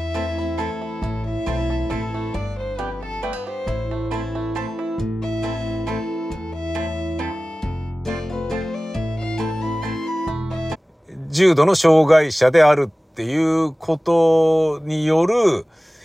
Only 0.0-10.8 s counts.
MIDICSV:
0, 0, Header, 1, 6, 480
1, 0, Start_track
1, 0, Key_signature, 0, "minor"
1, 0, Tempo, 440205
1, 1120, Time_signature, 3, 2, 24, 8
1, 11731, End_track
2, 0, Start_track
2, 0, Title_t, "Fiddle"
2, 0, Program_c, 0, 110
2, 0, Note_on_c, 0, 76, 105
2, 628, Note_on_c, 0, 69, 78
2, 645, Note_off_c, 0, 76, 0
2, 1361, Note_off_c, 0, 69, 0
2, 1368, Note_on_c, 0, 76, 112
2, 2070, Note_on_c, 0, 69, 90
2, 2086, Note_off_c, 0, 76, 0
2, 2553, Note_on_c, 0, 74, 84
2, 2569, Note_off_c, 0, 69, 0
2, 2801, Note_off_c, 0, 74, 0
2, 2808, Note_on_c, 0, 72, 82
2, 3024, Note_on_c, 0, 71, 78
2, 3040, Note_off_c, 0, 72, 0
2, 3285, Note_off_c, 0, 71, 0
2, 3291, Note_on_c, 0, 69, 97
2, 3516, Note_on_c, 0, 71, 84
2, 3532, Note_off_c, 0, 69, 0
2, 3755, Note_off_c, 0, 71, 0
2, 3762, Note_on_c, 0, 72, 97
2, 4428, Note_off_c, 0, 72, 0
2, 5696, Note_on_c, 0, 76, 103
2, 6395, Note_on_c, 0, 69, 75
2, 6412, Note_off_c, 0, 76, 0
2, 7124, Note_off_c, 0, 69, 0
2, 7131, Note_on_c, 0, 76, 110
2, 7846, Note_on_c, 0, 69, 86
2, 7862, Note_off_c, 0, 76, 0
2, 8583, Note_off_c, 0, 69, 0
2, 8793, Note_on_c, 0, 74, 88
2, 9038, Note_off_c, 0, 74, 0
2, 9062, Note_on_c, 0, 71, 80
2, 9279, Note_on_c, 0, 72, 84
2, 9295, Note_off_c, 0, 71, 0
2, 9536, Note_on_c, 0, 74, 94
2, 9552, Note_off_c, 0, 72, 0
2, 9758, Note_on_c, 0, 76, 84
2, 9775, Note_off_c, 0, 74, 0
2, 10011, Note_off_c, 0, 76, 0
2, 10017, Note_on_c, 0, 77, 101
2, 10230, Note_on_c, 0, 81, 94
2, 10246, Note_off_c, 0, 77, 0
2, 10490, Note_on_c, 0, 83, 105
2, 10506, Note_off_c, 0, 81, 0
2, 10711, Note_on_c, 0, 84, 111
2, 10727, Note_off_c, 0, 83, 0
2, 10983, Note_on_c, 0, 83, 112
2, 11000, Note_off_c, 0, 84, 0
2, 11202, Note_off_c, 0, 83, 0
2, 11456, Note_on_c, 0, 76, 103
2, 11731, Note_off_c, 0, 76, 0
2, 11731, End_track
3, 0, Start_track
3, 0, Title_t, "Mandolin"
3, 0, Program_c, 1, 25
3, 157, Note_on_c, 1, 60, 83
3, 159, Note_on_c, 1, 64, 84
3, 163, Note_on_c, 1, 72, 94
3, 166, Note_on_c, 1, 81, 93
3, 265, Note_off_c, 1, 60, 0
3, 266, Note_off_c, 1, 64, 0
3, 268, Note_off_c, 1, 72, 0
3, 270, Note_off_c, 1, 81, 0
3, 627, Note_on_c, 1, 60, 84
3, 630, Note_on_c, 1, 64, 99
3, 633, Note_on_c, 1, 72, 90
3, 639, Note_on_c, 1, 81, 92
3, 740, Note_off_c, 1, 60, 0
3, 742, Note_off_c, 1, 64, 0
3, 743, Note_off_c, 1, 72, 0
3, 746, Note_off_c, 1, 81, 0
3, 1595, Note_on_c, 1, 60, 86
3, 1601, Note_on_c, 1, 72, 93
3, 1602, Note_on_c, 1, 64, 86
3, 1608, Note_on_c, 1, 81, 91
3, 1704, Note_off_c, 1, 60, 0
3, 1707, Note_off_c, 1, 72, 0
3, 1708, Note_off_c, 1, 64, 0
3, 1711, Note_off_c, 1, 81, 0
3, 2072, Note_on_c, 1, 60, 79
3, 2075, Note_on_c, 1, 64, 87
3, 2076, Note_on_c, 1, 72, 87
3, 2082, Note_on_c, 1, 81, 106
3, 2183, Note_off_c, 1, 60, 0
3, 2185, Note_off_c, 1, 64, 0
3, 2185, Note_off_c, 1, 72, 0
3, 2188, Note_off_c, 1, 81, 0
3, 3036, Note_on_c, 1, 59, 79
3, 3038, Note_on_c, 1, 67, 83
3, 3039, Note_on_c, 1, 74, 89
3, 3042, Note_on_c, 1, 79, 88
3, 3145, Note_off_c, 1, 59, 0
3, 3146, Note_off_c, 1, 67, 0
3, 3146, Note_off_c, 1, 74, 0
3, 3148, Note_off_c, 1, 79, 0
3, 3517, Note_on_c, 1, 59, 92
3, 3521, Note_on_c, 1, 67, 88
3, 3522, Note_on_c, 1, 74, 98
3, 3527, Note_on_c, 1, 79, 93
3, 3625, Note_off_c, 1, 59, 0
3, 3628, Note_off_c, 1, 67, 0
3, 3628, Note_off_c, 1, 74, 0
3, 3630, Note_off_c, 1, 79, 0
3, 4478, Note_on_c, 1, 60, 91
3, 4483, Note_on_c, 1, 64, 89
3, 4484, Note_on_c, 1, 72, 97
3, 4489, Note_on_c, 1, 81, 91
3, 4586, Note_off_c, 1, 60, 0
3, 4589, Note_off_c, 1, 64, 0
3, 4589, Note_off_c, 1, 72, 0
3, 4591, Note_off_c, 1, 81, 0
3, 4961, Note_on_c, 1, 60, 84
3, 4966, Note_on_c, 1, 64, 86
3, 4971, Note_on_c, 1, 72, 97
3, 4971, Note_on_c, 1, 81, 105
3, 5067, Note_off_c, 1, 60, 0
3, 5070, Note_off_c, 1, 64, 0
3, 5072, Note_off_c, 1, 72, 0
3, 5072, Note_off_c, 1, 81, 0
3, 5915, Note_on_c, 1, 60, 77
3, 5923, Note_on_c, 1, 64, 82
3, 5924, Note_on_c, 1, 72, 94
3, 5927, Note_on_c, 1, 81, 91
3, 6025, Note_off_c, 1, 60, 0
3, 6029, Note_off_c, 1, 64, 0
3, 6029, Note_off_c, 1, 72, 0
3, 6030, Note_off_c, 1, 81, 0
3, 6397, Note_on_c, 1, 60, 81
3, 6398, Note_on_c, 1, 64, 88
3, 6406, Note_on_c, 1, 72, 97
3, 6407, Note_on_c, 1, 81, 89
3, 6505, Note_off_c, 1, 60, 0
3, 6506, Note_off_c, 1, 64, 0
3, 6510, Note_off_c, 1, 72, 0
3, 6511, Note_off_c, 1, 81, 0
3, 7359, Note_on_c, 1, 60, 84
3, 7361, Note_on_c, 1, 64, 97
3, 7367, Note_on_c, 1, 81, 93
3, 7368, Note_on_c, 1, 72, 90
3, 7467, Note_off_c, 1, 60, 0
3, 7468, Note_off_c, 1, 64, 0
3, 7470, Note_off_c, 1, 81, 0
3, 7471, Note_off_c, 1, 72, 0
3, 7839, Note_on_c, 1, 60, 92
3, 7843, Note_on_c, 1, 64, 96
3, 7844, Note_on_c, 1, 72, 92
3, 7848, Note_on_c, 1, 81, 100
3, 7946, Note_off_c, 1, 60, 0
3, 7948, Note_off_c, 1, 64, 0
3, 7949, Note_off_c, 1, 72, 0
3, 7951, Note_off_c, 1, 81, 0
3, 8808, Note_on_c, 1, 60, 88
3, 8811, Note_on_c, 1, 65, 83
3, 8811, Note_on_c, 1, 72, 85
3, 8814, Note_on_c, 1, 81, 91
3, 8911, Note_off_c, 1, 60, 0
3, 8912, Note_off_c, 1, 65, 0
3, 8912, Note_off_c, 1, 72, 0
3, 8914, Note_off_c, 1, 81, 0
3, 9281, Note_on_c, 1, 60, 91
3, 9285, Note_on_c, 1, 65, 95
3, 9290, Note_on_c, 1, 72, 93
3, 9293, Note_on_c, 1, 81, 95
3, 9387, Note_off_c, 1, 60, 0
3, 9389, Note_off_c, 1, 65, 0
3, 9392, Note_off_c, 1, 72, 0
3, 9393, Note_off_c, 1, 81, 0
3, 10239, Note_on_c, 1, 60, 86
3, 10243, Note_on_c, 1, 64, 86
3, 10248, Note_on_c, 1, 72, 101
3, 10250, Note_on_c, 1, 81, 98
3, 10346, Note_off_c, 1, 60, 0
3, 10348, Note_off_c, 1, 64, 0
3, 10351, Note_off_c, 1, 72, 0
3, 10352, Note_off_c, 1, 81, 0
3, 10711, Note_on_c, 1, 60, 83
3, 10713, Note_on_c, 1, 64, 91
3, 10716, Note_on_c, 1, 72, 95
3, 10720, Note_on_c, 1, 81, 96
3, 10822, Note_off_c, 1, 60, 0
3, 10823, Note_off_c, 1, 64, 0
3, 10825, Note_off_c, 1, 72, 0
3, 10827, Note_off_c, 1, 81, 0
3, 11681, Note_on_c, 1, 60, 85
3, 11682, Note_on_c, 1, 64, 80
3, 11686, Note_on_c, 1, 72, 86
3, 11688, Note_on_c, 1, 81, 105
3, 11731, Note_off_c, 1, 60, 0
3, 11731, Note_off_c, 1, 64, 0
3, 11731, Note_off_c, 1, 72, 0
3, 11731, Note_off_c, 1, 81, 0
3, 11731, End_track
4, 0, Start_track
4, 0, Title_t, "Five-string banjo"
4, 0, Program_c, 2, 105
4, 0, Note_on_c, 2, 64, 66
4, 0, Note_on_c, 2, 69, 63
4, 154, Note_off_c, 2, 69, 0
4, 158, Note_on_c, 2, 69, 59
4, 413, Note_off_c, 2, 64, 0
4, 417, Note_on_c, 2, 64, 57
4, 624, Note_off_c, 2, 69, 0
4, 638, Note_on_c, 2, 69, 66
4, 877, Note_off_c, 2, 64, 0
4, 890, Note_on_c, 2, 64, 62
4, 1104, Note_off_c, 2, 64, 0
4, 1117, Note_on_c, 2, 64, 70
4, 1327, Note_off_c, 2, 69, 0
4, 1583, Note_off_c, 2, 64, 0
4, 1596, Note_on_c, 2, 64, 58
4, 1854, Note_on_c, 2, 69, 57
4, 2058, Note_off_c, 2, 64, 0
4, 2071, Note_on_c, 2, 64, 67
4, 2337, Note_on_c, 2, 57, 62
4, 2513, Note_off_c, 2, 69, 0
4, 2556, Note_off_c, 2, 64, 0
4, 2559, Note_off_c, 2, 57, 0
4, 2560, Note_on_c, 2, 62, 66
4, 3038, Note_on_c, 2, 67, 55
4, 3248, Note_off_c, 2, 62, 0
4, 3299, Note_on_c, 2, 69, 55
4, 3525, Note_on_c, 2, 57, 66
4, 3630, Note_off_c, 2, 57, 0
4, 3630, Note_on_c, 2, 59, 69
4, 3727, Note_off_c, 2, 67, 0
4, 3781, Note_on_c, 2, 67, 62
4, 3956, Note_off_c, 2, 69, 0
4, 4001, Note_off_c, 2, 67, 0
4, 4003, Note_off_c, 2, 59, 0
4, 4006, Note_on_c, 2, 64, 69
4, 4267, Note_on_c, 2, 57, 56
4, 4475, Note_off_c, 2, 64, 0
4, 4488, Note_on_c, 2, 64, 59
4, 4733, Note_off_c, 2, 57, 0
4, 4746, Note_on_c, 2, 57, 68
4, 4969, Note_on_c, 2, 69, 68
4, 5172, Note_off_c, 2, 64, 0
4, 5221, Note_on_c, 2, 64, 60
4, 5399, Note_off_c, 2, 57, 0
4, 5441, Note_off_c, 2, 64, 0
4, 5445, Note_off_c, 2, 69, 0
4, 11204, Note_on_c, 2, 57, 80
4, 11463, Note_on_c, 2, 64, 54
4, 11685, Note_on_c, 2, 69, 61
4, 11731, Note_off_c, 2, 57, 0
4, 11731, Note_off_c, 2, 64, 0
4, 11731, Note_off_c, 2, 69, 0
4, 11731, End_track
5, 0, Start_track
5, 0, Title_t, "Steel-string acoustic guitar"
5, 0, Program_c, 3, 25
5, 0, Note_on_c, 3, 40, 85
5, 154, Note_on_c, 3, 52, 96
5, 164, Note_on_c, 3, 57, 96
5, 172, Note_on_c, 3, 60, 92
5, 180, Note_on_c, 3, 64, 92
5, 406, Note_off_c, 3, 52, 0
5, 407, Note_off_c, 3, 64, 0
5, 411, Note_off_c, 3, 57, 0
5, 415, Note_off_c, 3, 60, 0
5, 420, Note_on_c, 3, 64, 61
5, 445, Note_on_c, 3, 60, 53
5, 599, Note_off_c, 3, 40, 0
5, 631, Note_off_c, 3, 64, 0
5, 639, Note_on_c, 3, 52, 76
5, 644, Note_off_c, 3, 60, 0
5, 650, Note_on_c, 3, 57, 85
5, 656, Note_on_c, 3, 60, 90
5, 665, Note_on_c, 3, 64, 98
5, 1098, Note_off_c, 3, 52, 0
5, 1103, Note_off_c, 3, 57, 0
5, 1106, Note_off_c, 3, 60, 0
5, 1110, Note_off_c, 3, 64, 0
5, 1129, Note_on_c, 3, 45, 93
5, 1595, Note_on_c, 3, 52, 92
5, 1600, Note_on_c, 3, 57, 95
5, 1611, Note_on_c, 3, 60, 100
5, 1620, Note_on_c, 3, 64, 97
5, 2041, Note_off_c, 3, 45, 0
5, 2056, Note_off_c, 3, 52, 0
5, 2058, Note_off_c, 3, 57, 0
5, 2063, Note_off_c, 3, 60, 0
5, 2068, Note_off_c, 3, 64, 0
5, 2071, Note_on_c, 3, 52, 84
5, 2078, Note_on_c, 3, 57, 95
5, 2091, Note_on_c, 3, 60, 84
5, 2100, Note_on_c, 3, 64, 97
5, 2534, Note_off_c, 3, 52, 0
5, 2537, Note_off_c, 3, 57, 0
5, 2544, Note_off_c, 3, 60, 0
5, 2548, Note_off_c, 3, 64, 0
5, 2554, Note_on_c, 3, 43, 88
5, 3034, Note_off_c, 3, 43, 0
5, 3039, Note_on_c, 3, 41, 92
5, 3497, Note_off_c, 3, 41, 0
5, 3520, Note_on_c, 3, 43, 83
5, 3978, Note_off_c, 3, 43, 0
5, 4010, Note_on_c, 3, 45, 84
5, 4485, Note_on_c, 3, 52, 88
5, 4492, Note_on_c, 3, 57, 82
5, 4506, Note_on_c, 3, 60, 96
5, 4512, Note_on_c, 3, 64, 94
5, 4921, Note_off_c, 3, 45, 0
5, 4941, Note_off_c, 3, 52, 0
5, 4944, Note_off_c, 3, 57, 0
5, 4951, Note_off_c, 3, 60, 0
5, 4954, Note_off_c, 3, 64, 0
5, 4962, Note_on_c, 3, 52, 76
5, 4973, Note_on_c, 3, 57, 90
5, 4979, Note_on_c, 3, 60, 93
5, 4982, Note_on_c, 3, 64, 94
5, 5419, Note_off_c, 3, 52, 0
5, 5425, Note_off_c, 3, 57, 0
5, 5428, Note_off_c, 3, 60, 0
5, 5429, Note_off_c, 3, 64, 0
5, 5447, Note_on_c, 3, 45, 87
5, 5915, Note_on_c, 3, 52, 81
5, 5923, Note_on_c, 3, 57, 102
5, 5931, Note_on_c, 3, 60, 97
5, 5943, Note_on_c, 3, 64, 99
5, 6360, Note_off_c, 3, 45, 0
5, 6376, Note_off_c, 3, 52, 0
5, 6380, Note_off_c, 3, 57, 0
5, 6384, Note_off_c, 3, 60, 0
5, 6390, Note_off_c, 3, 64, 0
5, 6399, Note_on_c, 3, 52, 88
5, 6406, Note_on_c, 3, 57, 84
5, 6416, Note_on_c, 3, 60, 84
5, 6421, Note_on_c, 3, 64, 91
5, 6858, Note_off_c, 3, 52, 0
5, 6861, Note_off_c, 3, 57, 0
5, 6866, Note_off_c, 3, 60, 0
5, 6869, Note_off_c, 3, 64, 0
5, 6886, Note_on_c, 3, 40, 94
5, 7358, Note_on_c, 3, 45, 96
5, 7799, Note_off_c, 3, 40, 0
5, 7817, Note_off_c, 3, 45, 0
5, 7840, Note_on_c, 3, 43, 85
5, 8298, Note_off_c, 3, 43, 0
5, 8311, Note_on_c, 3, 41, 92
5, 8778, Note_on_c, 3, 53, 88
5, 8784, Note_on_c, 3, 57, 99
5, 8797, Note_on_c, 3, 60, 87
5, 8801, Note_on_c, 3, 65, 104
5, 9033, Note_off_c, 3, 65, 0
5, 9038, Note_off_c, 3, 53, 0
5, 9042, Note_off_c, 3, 57, 0
5, 9046, Note_on_c, 3, 65, 62
5, 9048, Note_off_c, 3, 60, 0
5, 9070, Note_on_c, 3, 60, 49
5, 9231, Note_off_c, 3, 41, 0
5, 9264, Note_off_c, 3, 65, 0
5, 9264, Note_on_c, 3, 53, 84
5, 9265, Note_off_c, 3, 60, 0
5, 9273, Note_on_c, 3, 57, 88
5, 9278, Note_on_c, 3, 60, 99
5, 9283, Note_on_c, 3, 65, 95
5, 9730, Note_off_c, 3, 53, 0
5, 9735, Note_off_c, 3, 57, 0
5, 9737, Note_off_c, 3, 60, 0
5, 9740, Note_off_c, 3, 65, 0
5, 9753, Note_on_c, 3, 45, 88
5, 10228, Note_on_c, 3, 52, 81
5, 10236, Note_on_c, 3, 57, 92
5, 10247, Note_on_c, 3, 60, 91
5, 10251, Note_on_c, 3, 64, 97
5, 10483, Note_off_c, 3, 52, 0
5, 10485, Note_off_c, 3, 64, 0
5, 10487, Note_off_c, 3, 57, 0
5, 10493, Note_off_c, 3, 60, 0
5, 10498, Note_on_c, 3, 64, 65
5, 10520, Note_on_c, 3, 60, 49
5, 10673, Note_off_c, 3, 45, 0
5, 10710, Note_off_c, 3, 64, 0
5, 10720, Note_on_c, 3, 52, 75
5, 10721, Note_off_c, 3, 60, 0
5, 10728, Note_on_c, 3, 57, 81
5, 10739, Note_on_c, 3, 60, 89
5, 10744, Note_on_c, 3, 64, 87
5, 11178, Note_off_c, 3, 52, 0
5, 11182, Note_off_c, 3, 57, 0
5, 11188, Note_off_c, 3, 60, 0
5, 11190, Note_off_c, 3, 64, 0
5, 11208, Note_on_c, 3, 40, 84
5, 11664, Note_on_c, 3, 52, 91
5, 11669, Note_on_c, 3, 57, 83
5, 11681, Note_on_c, 3, 60, 96
5, 11687, Note_on_c, 3, 64, 109
5, 11731, Note_off_c, 3, 40, 0
5, 11731, Note_off_c, 3, 52, 0
5, 11731, Note_off_c, 3, 57, 0
5, 11731, Note_off_c, 3, 60, 0
5, 11731, Note_off_c, 3, 64, 0
5, 11731, End_track
6, 0, Start_track
6, 0, Title_t, "Upright bass"
6, 0, Program_c, 4, 32
6, 0, Note_on_c, 4, 40, 85
6, 728, Note_off_c, 4, 40, 0
6, 1111, Note_on_c, 4, 33, 95
6, 1466, Note_off_c, 4, 33, 0
6, 1602, Note_on_c, 4, 35, 86
6, 2010, Note_off_c, 4, 35, 0
6, 2079, Note_on_c, 4, 33, 85
6, 2488, Note_off_c, 4, 33, 0
6, 2554, Note_on_c, 4, 31, 90
6, 3610, Note_off_c, 4, 31, 0
6, 3998, Note_on_c, 4, 33, 89
6, 5053, Note_off_c, 4, 33, 0
6, 5432, Note_on_c, 4, 33, 92
6, 6489, Note_off_c, 4, 33, 0
6, 6872, Note_on_c, 4, 40, 82
6, 7929, Note_off_c, 4, 40, 0
6, 8319, Note_on_c, 4, 29, 92
6, 9373, Note_off_c, 4, 29, 0
6, 9757, Note_on_c, 4, 33, 93
6, 10812, Note_off_c, 4, 33, 0
6, 11197, Note_on_c, 4, 28, 80
6, 11731, Note_off_c, 4, 28, 0
6, 11731, End_track
0, 0, End_of_file